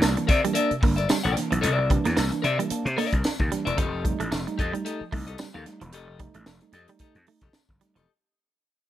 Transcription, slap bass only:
0, 0, Header, 1, 3, 480
1, 0, Start_track
1, 0, Tempo, 537153
1, 1459, Time_signature, 4, 2, 24, 8
1, 7949, End_track
2, 0, Start_track
2, 0, Title_t, "Slap bass"
2, 0, Program_c, 0, 36
2, 25, Note_on_c, 0, 36, 95
2, 132, Note_off_c, 0, 36, 0
2, 257, Note_on_c, 0, 48, 86
2, 368, Note_off_c, 0, 48, 0
2, 741, Note_on_c, 0, 31, 81
2, 937, Note_off_c, 0, 31, 0
2, 1113, Note_on_c, 0, 34, 87
2, 1200, Note_off_c, 0, 34, 0
2, 1356, Note_on_c, 0, 35, 81
2, 1441, Note_off_c, 0, 35, 0
2, 1462, Note_on_c, 0, 36, 113
2, 1768, Note_off_c, 0, 36, 0
2, 1838, Note_on_c, 0, 40, 77
2, 1923, Note_off_c, 0, 40, 0
2, 1946, Note_on_c, 0, 36, 96
2, 2053, Note_off_c, 0, 36, 0
2, 2182, Note_on_c, 0, 48, 83
2, 2291, Note_off_c, 0, 48, 0
2, 2550, Note_on_c, 0, 48, 104
2, 2638, Note_off_c, 0, 48, 0
2, 2794, Note_on_c, 0, 36, 82
2, 2881, Note_off_c, 0, 36, 0
2, 3037, Note_on_c, 0, 39, 96
2, 3122, Note_off_c, 0, 39, 0
2, 3274, Note_on_c, 0, 28, 80
2, 3361, Note_off_c, 0, 28, 0
2, 3376, Note_on_c, 0, 29, 108
2, 3685, Note_off_c, 0, 29, 0
2, 3752, Note_on_c, 0, 33, 68
2, 3839, Note_off_c, 0, 33, 0
2, 3858, Note_on_c, 0, 29, 84
2, 3969, Note_off_c, 0, 29, 0
2, 4104, Note_on_c, 0, 41, 79
2, 4213, Note_off_c, 0, 41, 0
2, 4581, Note_on_c, 0, 36, 87
2, 4777, Note_off_c, 0, 36, 0
2, 4956, Note_on_c, 0, 39, 84
2, 5042, Note_off_c, 0, 39, 0
2, 5192, Note_on_c, 0, 28, 90
2, 5300, Note_off_c, 0, 28, 0
2, 5300, Note_on_c, 0, 29, 110
2, 5607, Note_off_c, 0, 29, 0
2, 5673, Note_on_c, 0, 33, 78
2, 5760, Note_off_c, 0, 33, 0
2, 5774, Note_on_c, 0, 29, 86
2, 5886, Note_off_c, 0, 29, 0
2, 6010, Note_on_c, 0, 41, 89
2, 6123, Note_off_c, 0, 41, 0
2, 6389, Note_on_c, 0, 41, 102
2, 6477, Note_off_c, 0, 41, 0
2, 6629, Note_on_c, 0, 29, 89
2, 6717, Note_off_c, 0, 29, 0
2, 6875, Note_on_c, 0, 31, 86
2, 6960, Note_off_c, 0, 31, 0
2, 7109, Note_on_c, 0, 28, 86
2, 7196, Note_off_c, 0, 28, 0
2, 7949, End_track
3, 0, Start_track
3, 0, Title_t, "Muted slap bass strokes"
3, 633, Note_on_c, 9, 29, 48
3, 723, Note_off_c, 9, 29, 0
3, 2421, Note_on_c, 9, 29, 47
3, 2511, Note_off_c, 9, 29, 0
3, 4476, Note_on_c, 9, 29, 50
3, 4565, Note_off_c, 9, 29, 0
3, 6255, Note_on_c, 9, 29, 44
3, 6345, Note_off_c, 9, 29, 0
3, 6731, Note_on_c, 9, 29, 52
3, 6820, Note_off_c, 9, 29, 0
3, 7949, End_track
0, 0, End_of_file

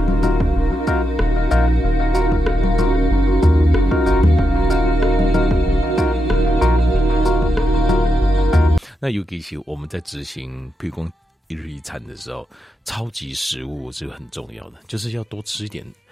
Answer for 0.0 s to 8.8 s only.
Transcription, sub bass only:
0, 0, Header, 1, 2, 480
1, 0, Start_track
1, 0, Key_signature, -6, "minor"
1, 0, Tempo, 638298
1, 1377, Time_signature, 4, 2, 24, 8
1, 6601, End_track
2, 0, Start_track
2, 0, Title_t, "Sub bass"
2, 0, Program_c, 0, 38
2, 0, Note_on_c, 0, 27, 91
2, 394, Note_off_c, 0, 27, 0
2, 414, Note_on_c, 0, 27, 90
2, 526, Note_off_c, 0, 27, 0
2, 895, Note_on_c, 0, 27, 86
2, 1108, Note_off_c, 0, 27, 0
2, 1137, Note_on_c, 0, 34, 78
2, 1350, Note_off_c, 0, 34, 0
2, 1378, Note_on_c, 0, 27, 96
2, 2315, Note_off_c, 0, 27, 0
2, 2334, Note_on_c, 0, 30, 103
2, 2548, Note_off_c, 0, 30, 0
2, 2577, Note_on_c, 0, 39, 95
2, 2809, Note_off_c, 0, 39, 0
2, 2813, Note_on_c, 0, 30, 88
2, 2926, Note_off_c, 0, 30, 0
2, 3051, Note_on_c, 0, 30, 84
2, 3165, Note_off_c, 0, 30, 0
2, 3178, Note_on_c, 0, 39, 96
2, 3281, Note_off_c, 0, 39, 0
2, 3296, Note_on_c, 0, 27, 97
2, 4235, Note_off_c, 0, 27, 0
2, 4251, Note_on_c, 0, 27, 94
2, 4365, Note_off_c, 0, 27, 0
2, 4734, Note_on_c, 0, 27, 87
2, 4948, Note_off_c, 0, 27, 0
2, 4972, Note_on_c, 0, 34, 74
2, 5187, Note_off_c, 0, 34, 0
2, 5211, Note_on_c, 0, 27, 97
2, 6152, Note_off_c, 0, 27, 0
2, 6172, Note_on_c, 0, 30, 100
2, 6387, Note_off_c, 0, 30, 0
2, 6415, Note_on_c, 0, 39, 95
2, 6601, Note_off_c, 0, 39, 0
2, 6601, End_track
0, 0, End_of_file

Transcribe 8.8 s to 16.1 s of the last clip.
那尤其是我们在执行，譬如说一日一餐的时候，超级食物是很重要的，就是要多吃一点。